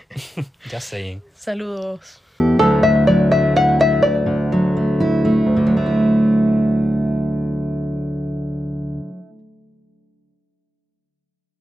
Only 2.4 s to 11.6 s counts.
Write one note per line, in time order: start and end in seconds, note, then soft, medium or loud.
2.40 2.55 E2 medium
2.40 2.59 E3 medium
2.40 2.56 B3 soft
2.40 2.57 G4 medium
2.40 2.58 A4 medium
2.59 4.03 D2 medium
2.59 2.83 D3 soft
2.59 3.07 F#3 soft
2.59 3.31 A3 soft
2.59 3.56 E4 medium
2.59 2.84 A4 medium
2.83 4.25 D3 soft
2.83 3.07 E5 medium
3.07 4.51 F#3 soft
3.07 3.31 D5 medium
3.32 3.79 A3 soft
3.32 3.56 E5 medium
3.56 4.06 E4 medium
3.56 3.80 F#5 medium
3.79 4.75 A3 soft
3.79 4.04 E5 medium
4.02 5.45 D2 medium
4.02 4.95 D5 medium
4.26 5.55 D3 soft
4.52 5.65 F#3 soft
4.77 5.24 A3 soft
5.00 5.45 E4 medium
5.25 5.75 A3 soft
5.46 8.99 D2 soft
5.57 9.09 D3 soft
5.67 9.19 F#3 soft
5.77 9.29 A3 soft
5.86 9.38 E4 soft